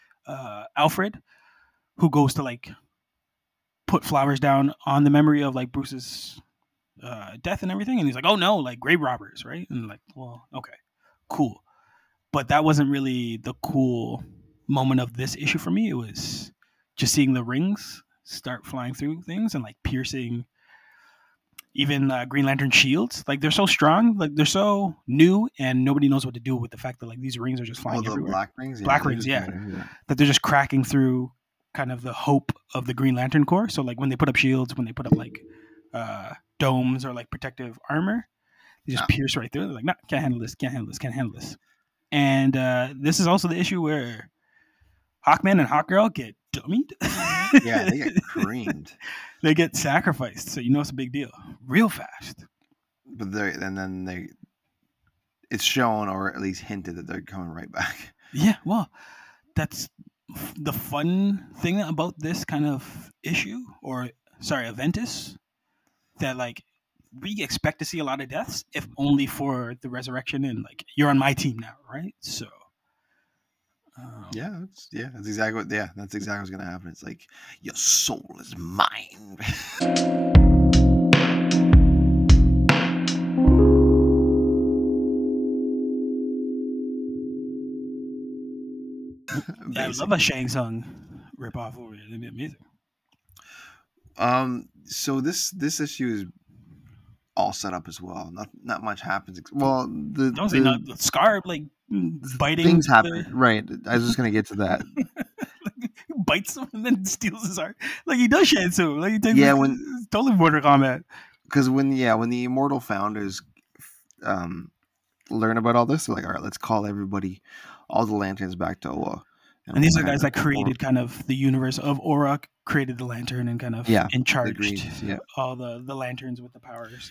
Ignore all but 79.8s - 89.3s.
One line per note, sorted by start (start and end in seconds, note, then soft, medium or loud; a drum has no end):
79.80 80.35 F3 medium
79.80 80.36 C4 soft
79.80 80.37 D#4 medium
79.80 82.66 F4 medium
79.80 83.48 D#5 medium
79.80 82.65 F5 medium
79.96 closed hi-hat medium
79.96 shaker soft
80.35 80.69 C#2 loud
80.35 80.89 F3 medium
80.35 80.89 C4 medium
80.35 80.90 D#4 medium
80.35 kick loud
80.73 80.94 C2 medium
80.73 closed hi-hat medium
81.13 snare loud
81.51 81.87 F3 soft
81.51 81.87 C4 soft
81.51 81.88 D#4 medium
81.51 closed hi-hat medium
81.73 82.22 C#2 medium
81.73 kick medium
82.29 82.64 C2 medium
82.29 kick medium
82.29 closed hi-hat medium
82.69 snare loud
83.08 closed hi-hat medium
83.37 87.06 C4 medium
83.44 87.16 C#2 medium
83.44 87.13 D#4 medium
83.51 87.20 F4 medium
83.59 87.28 G#4 medium